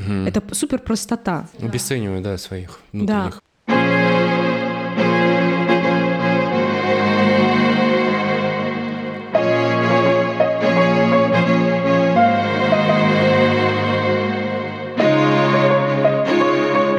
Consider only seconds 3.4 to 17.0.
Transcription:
3.68 string section A#2 F3 C#4 G#4 C5
4.96 string section A#2 F3 C#4 G#4 C5
5.66 string section A#2 F3 C#4 G#4 C5
5.80 string section A#2 F3 C#4 G#4 C5
6.18 string section A#2 F3 C#4 G#4 C5
6.49 string section G#2 D#3 A#3 F#4 C5
9.33 string section A#2 F3 C#4 G#4 C#5, upright piano D#5
9.90 upright piano C#5
10.06 upright piano C#5
10.40 upright piano D#5
10.61 string section A#2 F3 C#4 G#4 C#5
10.76 upright piano C#5
11.12 upright piano C#5
11.32 string section A#2 F3 C#4 G#4 C5
11.45 string section A#2 F3 C#4 G#4 C#5
11.83 string section A#2 F3 C#4 G#4 C#5
12.14 string section G#2 D#3 A#3 F#4 C5, upright piano F5
12.72 upright piano D#5
12.89 upright piano D#5
13.21 upright piano C5
14.98 string section C#3 G#3 D#4 F4 C#5, upright piano D#5
15.53 upright piano C#5
15.70 upright piano C#5
16.04 upright piano D#5
16.25 string section C#3 G#3 D#4 F4 C#5
16.41 upright piano C#5
16.75 upright piano C#5

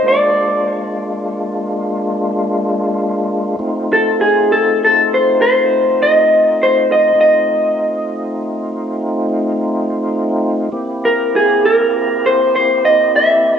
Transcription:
0.02 tonewheel organ G#3 A#3 D4 F4
0.08 clean electric guitar D5
3.59 tonewheel organ A3 C4 D#4 F4
3.93 clean electric guitar A4
4.21 clean electric guitar G#4
4.52 clean electric guitar A4
4.84 clean electric guitar A4
5.14 clean electric guitar C5
5.42 clean electric guitar C5
6.02 clean electric guitar D#5
6.63 clean electric guitar C5
6.92 clean electric guitar D#5
7.15 tonewheel organ A3 C4 D#4 F4
7.21 clean electric guitar D#5
10.72 tonewheel organ A#3 C4 E4 G4
11.05 clean electric guitar A#4
11.36 clean electric guitar G#4
11.66 clean electric guitar A#4
12.26 clean electric guitar C5
12.56 clean electric guitar C5
12.85 clean electric guitar D#5
13.16 clean electric guitar E5

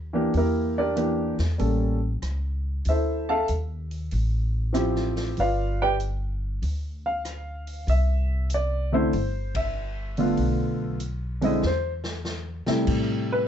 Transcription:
Already playing: upright bass D#2
0.13 grand piano E3 A#3 D4 G4
0.34 upright bass E2, grand piano A#3 E4 G4 A#4, open hi-hat
0.78 grand piano D4 G4 A#4 D5
0.96 grand piano E3 A#3 D4 G4, closed hi-hat
1.39 upright bass E2, snare, open hi-hat
1.58 upright bass A1, grand piano G3 A#3 C#4 A4, open hi-hat
2.22 upright bass C#2, cross-stick, closed hi-hat
2.85 upright bass D2, grand piano E4 E5, open hi-hat
2.89 grand piano A4 C5
3.29 grand piano A4 E5 F5 A5
3.48 upright bass D#2, closed hi-hat
3.91 open hi-hat
4.11 upright bass A1, open hi-hat
4.73 grand piano F3 C4 E4 G4, cross-stick, closed hi-hat
4.96 snare
5.16 snare, open hi-hat
5.37 upright bass G1, grand piano F4 B4 D5 F5, open hi-hat
5.82 grand piano G4 B4 D5 G5
6.00 closed hi-hat
6.62 upright bass D2, open hi-hat
7.06 grand piano F5
7.25 cross-stick, closed hi-hat
7.67 open hi-hat
7.87 upright bass C2, grand piano E5, open hi-hat
8.50 closed hi-hat
8.54 grand piano D5
8.92 grand piano D3 A3 C4 E4 C5
9.13 upright bass G1, open hi-hat
9.55 grand piano E5, kick, ride
10.17 grand piano D3 A3 B3 F4, open hi-hat
10.37 upright bass B1, open hi-hat
11.00 closed hi-hat
11.41 grand piano D3 G#3 C4 E4 D#5, open hi-hat
11.62 upright bass E2, snare
11.67 grand piano C5
12.04 snare
12.25 snare
12.66 grand piano C3 G3 A3 E4, muted upright bass stroke, snare
12.87 upright bass A2, kick, crash
13.32 grand piano B4

